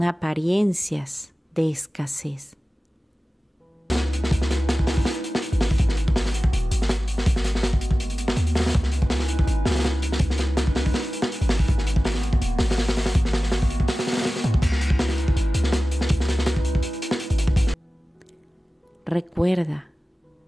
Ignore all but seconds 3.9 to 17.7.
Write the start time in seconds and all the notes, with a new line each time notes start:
Already playing: C#2
3.91 snare, open hi-hat
3.95 snare, closed hi-hat
4.13 closed hi-hat
4.24 snare
4.31 C#2 G#3 C#4 D#4 E4 B4, kick, closed hi-hat
4.42 snare
4.51 snare, closed hi-hat
4.69 snare, closed hi-hat
4.79 kick
4.87 snare, open hi-hat
4.97 E2, kick
5.05 snare, open hi-hat
5.15 closed hi-hat
5.24 closed hi-hat
5.35 snare
5.42 closed hi-hat
5.52 G#1, closed hi-hat
5.61 snare, open hi-hat
5.71 kick
5.78 G#1 D#3 G#3 A#3 B3 F#4, kick, closed hi-hat
5.89 snare
5.97 closed hi-hat
6.08 kick
6.16 snare, open hi-hat
6.25 snare
6.34 closed hi-hat
6.44 B1, kick
6.53 D#1, closed hi-hat
6.71 G#1, closed hi-hat
6.82 snare
6.89 snare, closed hi-hat
7.08 closed hi-hat
7.18 snare
7.26 G#1 D#3 G#3 A#3 B3 F#4, kick, closed hi-hat
7.36 snare
7.44 snare, closed hi-hat
7.55 snare
7.63 snare, closed hi-hat
7.73 kick
7.81 closed hi-hat
7.91 B1, kick
8.00 F#1, closed hi-hat
8.10 G#1, closed hi-hat
8.18 closed hi-hat
8.28 snare
8.36 D#2, closed hi-hat
8.47 closed hi-hat
8.55 snare, open hi-hat
8.60 snare, open hi-hat
8.65 snare, open hi-hat
8.69 snare, closed hi-hat, open hi-hat
8.73 C#2 G#3 C#4 D#4 E4 B4, kick
8.83 snare
8.92 closed hi-hat
9.02 kick
9.10 snare, open hi-hat
9.19 snare
9.28 closed hi-hat
9.39 E2, kick
9.47 G#1, closed hi-hat
9.65 C#2, snare, open hi-hat
9.71 snare, open hi-hat
9.75 snare, open hi-hat
9.79 snare, open hi-hat
9.84 snare, closed hi-hat
10.02 closed hi-hat
10.12 snare
10.19 C#2 G#3 C#4 D#4 E4 B4, kick, closed hi-hat
10.30 snare
10.38 snare, closed hi-hat
10.57 snare, closed hi-hat
10.67 kick
10.75 snare, open hi-hat
10.86 E2, kick
10.94 snare, open hi-hat
11.04 closed hi-hat
11.13 closed hi-hat
11.22 snare
11.32 closed hi-hat
11.41 G#1, closed hi-hat
11.49 snare, open hi-hat
11.59 kick
11.68 G#1 D#3 G#3 A#3 B3 F#4, kick, closed hi-hat
11.78 snare
11.87 closed hi-hat
11.96 kick
12.04 snare, open hi-hat
12.14 snare
12.23 closed hi-hat
12.33 B1, kick
12.41 D#1, closed hi-hat
12.59 G#1, snare, open hi-hat
12.70 snare, open hi-hat
12.78 snare, open hi-hat
12.88 snare, open hi-hat
12.96 snare, open hi-hat
13.06 snare, open hi-hat
13.15 G#1 D#3 G#3 A#3 B3 F#4, kick, closed hi-hat
13.25 snare
13.33 snare, open hi-hat
13.43 snare
13.52 snare, open hi-hat
13.62 kick
13.70 closed hi-hat
13.80 B1, kick
13.88 snare, open hi-hat
13.98 snare, open hi-hat
14.07 D#3 G#3 A#3 B3 F#4, snare, open hi-hat
14.12 snare, open hi-hat
14.17 snare, open hi-hat
14.21 snare, open hi-hat
14.25 snare, open hi-hat
14.36 snare
14.44 G#2, closed hi-hat
14.54 F#1, kick
14.62 C#2 G#3 C#4 D#4 E4 B4, kick, closed hi-hat, crash
14.72 snare
14.81 closed hi-hat
14.90 kick
14.99 snare, open hi-hat
15.09 snare
15.18 closed hi-hat
15.28 E2, kick
15.36 G#1, closed hi-hat
15.54 C#2, closed hi-hat
15.64 snare
15.72 snare, closed hi-hat
15.91 closed hi-hat
16.01 snare
16.09 C#2 G#3 C#4 D#4 E4 B4, kick, closed hi-hat
16.20 snare
16.28 snare, closed hi-hat
16.39 snare
16.46 snare, closed hi-hat
16.56 kick
16.65 closed hi-hat
16.75 E2, kick
16.83 closed hi-hat
16.93 closed hi-hat
17.02 closed hi-hat
17.11 snare
17.20 closed hi-hat
17.30 G#1, closed hi-hat
17.38 closed hi-hat
17.47 kick
17.56 G#1 D#3 G#3 A#3 B3 F#4, kick, closed hi-hat
17.67 snare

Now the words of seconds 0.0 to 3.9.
apariencias de escasez.